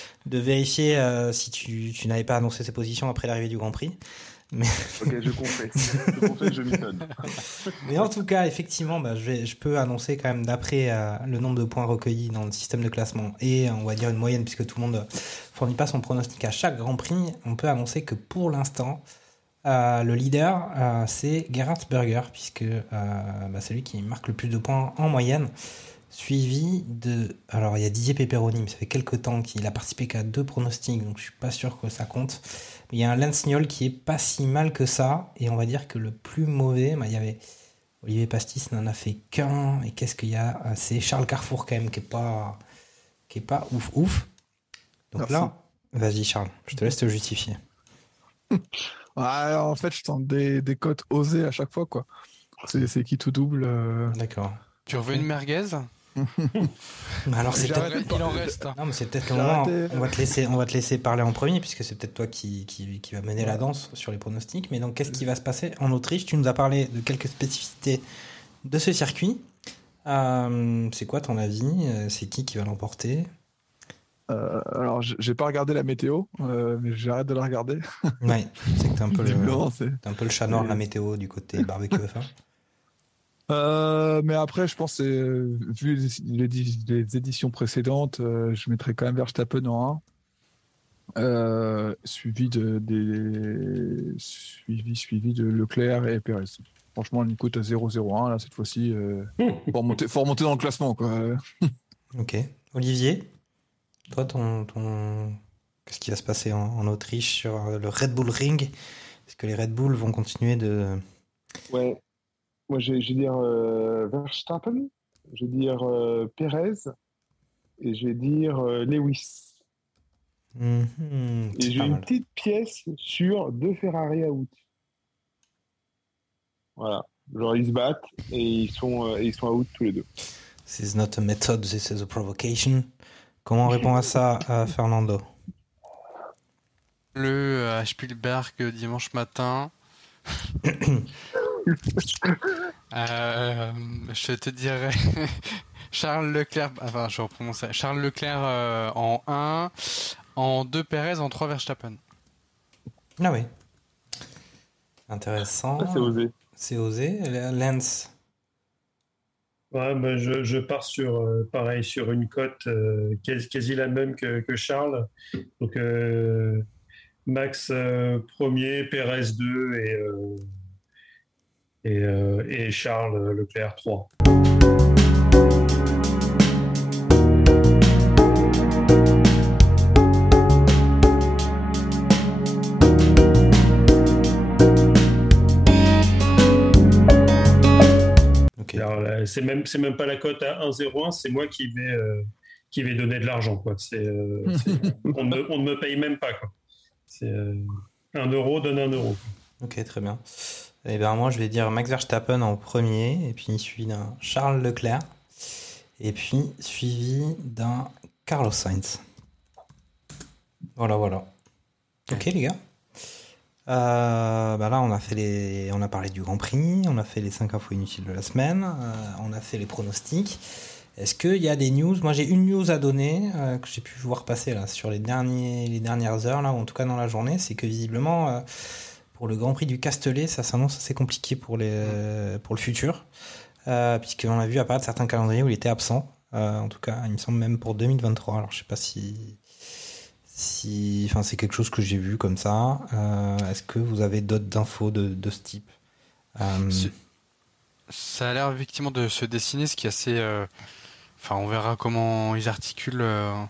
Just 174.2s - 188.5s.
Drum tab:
CC |----------------|----------------|----------------|----------------|
HH |x-xxxxxxxxxxx-xx|x-xxxxxxxxxxxxxx|xxxxx-xxx-xxx-xx|xxxxx-xxx-xxx-xx|
SD |-o--o-------o---|----o-------o---|----o-------o---|-o--o-------o---|
BD |o-o---o---------|--o---o-------o-|o-o---o---------|--o---o-------o-|

CC |x---------------|
HH |--xxx-xxxxxxxxxx|
SD |-o--o-------o---|
BD |o-----o-o-----o-|